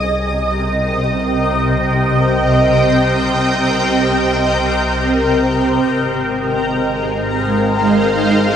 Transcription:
0.00 5.80 C2 medium
0.00 5.84 C3 medium
0.00 8.55 C4 medium
0.00 8.55 A#4 medium
0.00 8.44 D#5 medium
0.00 8.55 G5 medium
5.85 8.55 G#1 medium
5.85 8.55 G#3 medium
5.91 8.55 D#4 medium
6.09 8.55 C5 medium
6.14 8.55 F5 medium

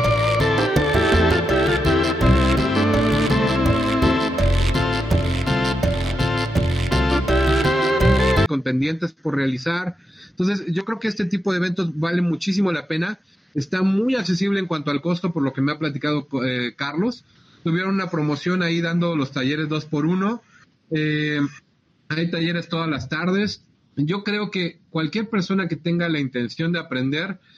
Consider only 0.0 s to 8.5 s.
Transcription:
0.00 0.39 D5 loud
0.00 long guiro medium
0.04 0.62 A1 loud
0.04 cowbell loud
0.39 0.65 C4 medium
0.39 0.66 E4 medium
0.39 0.66 A4 medium
0.39 0.58 A4 loud
0.39 high conga medium
0.39 short guiro medium
0.58 0.76 G4 medium
0.58 high timbale medium
0.58 short guiro medium
0.76 0.91 E2 medium
0.76 0.94 A4 medium
0.76 cowbell medium
0.76 high conga loud
0.76 high timbale medium
0.76 long guiro medium
0.94 1.29 E4 medium
0.94 1.33 G4 loud
0.94 1.30 A4 loud
0.94 low conga medium
0.94 low timbale medium
1.12 1.42 E2 loud
1.12 1.38 C4 medium
1.12 1.38 E4 medium
1.12 1.39 A4 medium
1.12 low timbale medium
1.12 short guiro medium
1.30 1.39 F4 medium
1.30 1.40 A4 loud
1.30 low conga medium
1.30 low timbale medium
1.30 short guiro medium
1.49 1.78 C2 medium
1.49 1.67 E4 medium
1.49 1.69 G4 loud
1.49 cowbell loud
1.49 long guiro medium
1.67 1.76 F4 medium
1.67 1.77 A4 loud
1.67 high conga medium
1.85 2.24 E2 medium
1.85 2.11 C4 medium
1.85 2.11 E4 medium
1.85 2.03 E4 medium
1.85 2.11 G4 medium
1.85 2.03 G4 medium
1.85 high conga medium
1.85 short guiro medium
2.03 2.12 C4 medium
2.03 2.12 E4 medium
2.03 short guiro medium
2.21 2.51 C2 loud
2.21 2.55 C4 medium
2.21 2.56 E4 loud
2.21 cowbell medium
2.21 low conga medium
2.21 long guiro medium
2.57 2.87 G2 medium
2.57 2.83 C4 medium
2.57 2.83 E4 medium
2.57 2.84 G4 medium
2.57 high conga medium
2.57 low timbale medium
2.57 short guiro medium
2.75 3.26 A3 medium
2.75 3.26 D4 medium
2.75 short guiro medium
2.94 3.23 A1 loud
2.94 cowbell loud
2.94 long guiro medium
3.12 high conga medium
3.30 3.67 C2 medium
3.30 3.47 A3 medium
3.30 3.55 C4 medium
3.30 3.48 C4 medium
3.30 3.55 E4 medium
3.30 3.56 A4 medium
3.30 high conga medium
3.30 short guiro medium
3.47 4.17 C4 medium
3.47 4.17 E4 medium
3.47 short guiro medium
3.66 3.95 A1 loud
3.66 cowbell medium
3.66 low conga medium
3.66 long guiro medium
4.02 4.32 E2 medium
4.02 4.28 C4 loud
4.02 4.28 E4 medium
4.02 4.28 A4 loud
4.02 high conga medium
4.02 low conga medium
4.02 low timbale medium
4.02 short guiro medium
4.20 short guiro medium
4.38 4.68 F1 loud
4.38 cowbell loud
4.38 long guiro medium
4.74 5.13 A1 medium
4.74 5.00 C4 medium
4.74 5.00 F4 medium
4.74 5.00 A4 medium
4.74 high conga medium
4.74 short guiro medium
4.93 short guiro medium
5.10 5.40 F1 loud
5.10 cowbell medium
5.10 low conga medium
5.10 long guiro medium
5.46 5.76 C2 medium
5.46 5.72 C4 medium
5.46 5.72 F4 medium
5.46 5.73 A4 loud
5.46 high conga medium
5.46 short guiro medium
5.65 short guiro medium
5.83 6.12 F1 loud
5.83 cowbell loud
5.83 low conga medium
5.83 long guiro medium
6.18 6.57 A1 medium
6.18 6.44 C4 medium
6.18 6.44 F4 medium
6.18 6.45 A4 medium
6.18 high conga medium
6.18 short guiro medium
6.38 short guiro medium
6.55 6.85 F1 loud
6.55 cowbell medium
6.55 low conga medium
6.55 long guiro medium
6.91 7.21 C2 medium
6.91 7.17 C4 medium
6.91 7.17 F4 medium
6.91 7.17 A4 loud
6.91 high conga medium
6.91 low timbale medium
6.91 short guiro medium
7.10 7.19 D4 medium
7.10 7.19 F4 medium
7.10 short guiro medium
7.28 7.57 C2 medium
7.28 7.62 E4 medium
7.28 7.62 G4 loud
7.28 cowbell loud
7.28 long guiro medium
7.47 high conga medium
7.64 8.02 E2 medium
7.64 7.89 C4 medium
7.64 7.90 E4 medium
7.64 7.98 G4 medium
7.64 7.90 G4 medium
7.64 7.98 C5 loud
7.64 high conga medium
7.64 short guiro medium
7.82 short guiro medium
8.00 8.29 C2 loud
8.00 8.18 G4 medium
8.00 8.17 C5 loud
8.00 cowbell medium
8.00 low conga medium
8.00 long guiro medium
8.19 8.36 A4 medium
8.19 8.37 C5 loud
8.36 8.46 G2 medium
8.36 8.46 C4 medium
8.36 8.46 E4 medium
8.36 8.46 G4 medium
8.36 8.46 A4 loud
8.36 high conga medium
8.36 short guiro medium

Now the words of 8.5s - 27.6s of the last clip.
con pendientes por realizar. Entonces, yo creo que este tipo de eventos vale muchísimo la pena. Está muy accesible en cuanto al costo, por lo que me ha platicado eh, Carlos. Tuvieron una promoción ahí dando los talleres dos por uno. Eh, hay talleres todas las tardes. Yo creo que cualquier persona que tenga la intención de aprender,